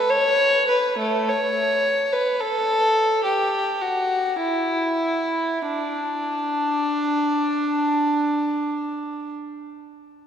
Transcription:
violin
Already playing: B4
0.10 C#5
0.68 B4
0.98 A3
1.29 C#5
2.13 B4
2.40 A4
3.24 G4
3.82 F#4
4.42 E4
5.67 D4

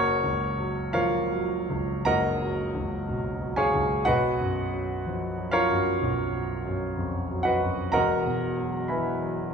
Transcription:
grand piano
Already playing: F#1 F#4 A#4 C#5
0.24 C#2
0.59 F#3
0.93 F3 F4 A#4 C#5 F5
1.32 F#3
1.70 C#2
2.05 F#1 A#4 D#5 F#5 A#5
2.42 F#3
2.75 C#2
3.09 B1
3.42 F#3
3.56 G#4 C#5 F5 G#5
3.74 C#2
4.05 B1 F#4 B4 D#5 F#5
4.41 F#2
4.73 F#3
5.06 F3
5.37 F#3
5.51 F4 A#4 C#5 F5
5.70 F#2
6.02 B1
6.34 F#3
6.66 F#2
6.97 F2
7.30 F#3
7.43 F#4 B4 D#5 F#5
7.61 F#2
7.92 E1 E2 A#4 D#5 F#5 A#5
8.26 B2
8.58 F#3
8.88 E3 B4 E5 G#5 B5
9.22 F#3

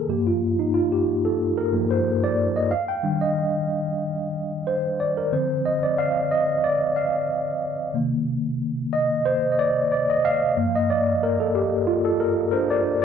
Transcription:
tine electric piano
Already playing: G#4 A4 A#4
0.08 G2 F3 A#3 G4
0.27 F4
0.59 D#4
0.74 F4
0.92 G4
1.25 A4
1.57 A#4
1.72 G2 F3 A#3
1.91 C5
2.24 D5
2.56 D#5
2.71 F5
2.88 G5
3.03 D#3 G3 D4
3.21 D#5
4.67 C5
5.00 D5
5.17 A#4
5.32 D3 F3 C4 C5
5.65 D#5
5.83 D5
5.98 F5
6.31 D#5
6.64 D5
6.96 F5
7.94 C3 D#3 A#3
8.93 D#5
9.25 C5
9.52 D#5
9.59 D5
9.92 D5
10.10 D#5
10.25 F5
10.56 G2 F3 A#3
10.75 D#5
10.90 D5
11.23 A#4
11.40 A4
11.55 G4
11.87 F4
12.05 A4
12.20 A#4
12.51 D4 A#4 C5
12.70 D5

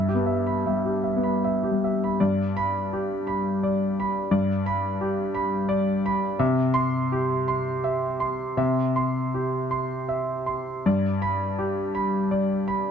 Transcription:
grand piano
Already playing: G2 E5
0.09 G4
0.15 B3
0.26 E5
0.47 B5
0.66 G3 E5
0.86 G4
1.04 E5
1.16 B3
1.23 B5
1.44 E5
1.63 G4
1.71 G3
1.84 E5
2.04 B5
2.20 G2 D5
2.57 B5
2.93 G4
3.27 B5
3.63 D5
4.00 B5
4.31 G2 D5
4.66 B5
5.01 G4
5.35 B5
5.69 D5
6.06 B5
6.39 C3 E5
6.74 C6
7.12 G4
7.48 C6
7.84 E5
8.20 C6
8.57 C3 E5
8.96 C6
9.34 G4
9.71 C6
10.09 E5
10.46 C6
10.86 G2 D5
11.22 B5
11.58 G4
11.95 B5
12.31 D5
12.68 B5

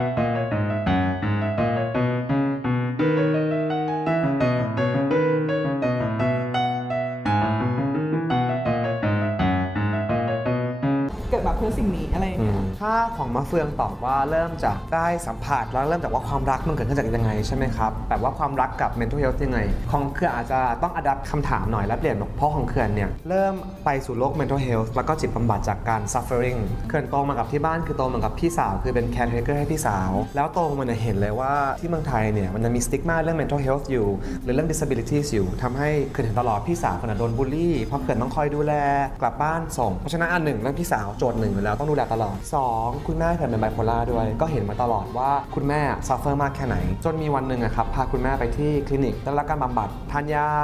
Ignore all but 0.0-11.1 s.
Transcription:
grand piano
0.00 E5
0.17 A#2 D#5
0.35 C#5
0.51 G#2 D#5
0.70 E5
0.86 F#2 F#5
1.22 G#2
1.41 E5
1.58 A#2 D#5
1.76 C#5
1.94 B2 D#5
2.29 C#3
2.64 B2
2.99 D#3 B4
3.17 C#5
3.34 D#5
3.51 E5
3.70 F#5
3.88 G#5
4.06 E3 E5
4.23 C#3
4.40 B2 D#5
4.59 A2
4.77 B2 C#5
4.94 C#3
5.10 D#3 B4
5.49 C#5
5.64 C#3
5.82 B2 D#5
6.00 A2
6.19 B2 E5
6.54 F#5
6.90 E5
7.25 G#2 G#5
7.41 A2
7.60 B2
7.77 C#3
7.94 D#3
8.12 E3
8.30 B2 F#5
8.49 E5
8.65 A#2 D#5
8.84 C#5
9.02 G#2 D#5
9.21 E5
9.39 F#2 F#5
9.75 G#2
9.93 E5
10.09 A#2 D#5
10.28 C#5
10.45 B2 D#5
10.83 C#3

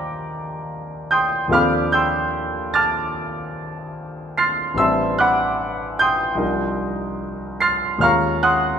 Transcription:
grand piano
Already playing: D#2 G3 A#3 D#4 G4 A#4 C5 D5 D#5 F5 G5 A5 A#5 C6 D6
1.11 G5 C6 D#6 G6
1.48 D#2 F3 C4 D4 A4
1.52 F5 B5 D6 F6
1.92 G5 C6 E6 G6
2.74 A5 D6 F6 A6
4.38 C6 F6 A6 C7
4.74 A1 G3 C4 E6
4.78 D4 B4 E5 A5 C6
5.18 F#5 B5 D6 F#6
5.99 G5 C6 D#6 G6
6.35 C2 F3 D4 D#4 A#4
7.60 C6 F6 A6 C7
7.98 D#2 G#3 C#4 F4 A#4 F6
8.02 F5 A#5 C#6
8.43 F#5 C6 D#6 F#6

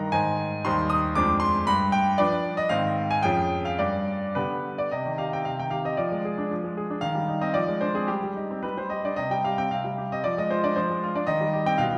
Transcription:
grand piano
Already playing: G2 D#3 D#4 A#4 A#5
0.12 G#2 D#3 D#4 C5 G#5
0.65 D#2 G3 D#4 C5 C6
0.90 D#6
1.15 F2 G#3 D4 C5 D6
1.40 C6
1.67 G2 B5
1.92 G5
2.18 F3 D4 B4 D5
2.57 D#5
2.69 G#2 D#3 C4 C5 F5
3.11 G#5
3.23 F2 F3 C#4 G#4 G5
3.65 F5
3.79 G2 D5
4.35 D3 B3 G4 B4
4.78 D5
4.91 C3 D#5
5.05 D#3
5.18 G4 F5
5.33 C4 G5
5.45 C3 F5
5.60 D#3 G5
5.71 G4 F5
5.85 C4 D#5
5.97 F3 D5
6.12 G#3
6.25 G#4
6.38 D4
6.51 F3
6.64 G#3
6.77 G#4
6.90 D4
7.01 D#3 F5
7.15 G3
7.29 D#4
7.41 C4 D#5
7.54 F3 D5
7.69 G#3
7.81 D4 C5
7.95 C4 G#4
8.08 G3 G4
8.23 G3
8.36 D#4
8.51 C4
8.63 G3 B4
8.78 G3 C5
8.90 G4 D#5
9.05 D4 D5
9.16 C3 D#5
9.31 G3 G5
9.44 G4 F5
9.58 C4 G5
9.71 C3 F5
9.84 G3
9.98 G4
10.12 C4 D#5
10.24 F3 D5
10.38 G#3 D#5
10.50 F4 C5
10.64 D4 D5
10.76 F3 C5
10.90 G#3
11.03 F4
11.15 D4 D5
11.27 D#3 D#5
11.41 G3
11.53 G4
11.66 C4 G5
11.78 B2 F5
11.93 F3

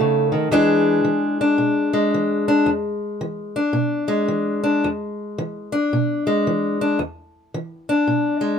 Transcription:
steel-string acoustic guitar
Already playing: A3 D#4 F#4
0.00 C#3
0.32 D#3
0.51 E2 E3 G#3 D4 G#4
1.04 E3
1.41 D4
1.58 B2
1.93 G#3
2.14 E3
2.48 D4
2.66 E2
3.21 E3
3.56 D4
3.73 B2
4.08 G#3
4.28 E3
4.64 D4
4.84 E2
5.38 E3
5.72 D4
5.93 B2
6.27 G#3
6.47 E3
6.81 D4
6.99 E2
7.54 E3
7.89 D4
8.07 B2
8.41 G#3

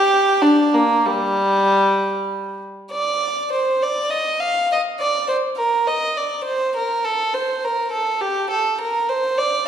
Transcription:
violin
Already playing: G4
0.42 D4
0.74 A#3
1.06 G3
2.91 D5
3.53 C5
3.82 D5
4.10 D#5
4.40 F5
4.72 D#5
5.00 D5
5.28 C5
5.57 A#4
5.87 D#5
6.17 D5
6.44 C5
6.76 A#4
7.05 A4
7.34 C5
7.64 A#4
7.92 A4
8.21 G4
8.50 A4
8.81 A#4
9.09 C5
9.38 D5

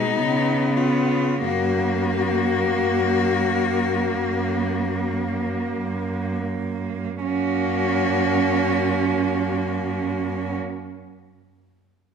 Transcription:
cello
Already playing: G#3 B3 D#4
0.16 C#3 B3
0.77 B3 F4
1.42 F#2 A#3 F#4
2.12 A#3
2.80 F#2
3.48 A#3
4.19 F#2
4.92 A#3
5.68 F#2
6.46 A#3
7.23 F#2 A#3 C#4 F#4

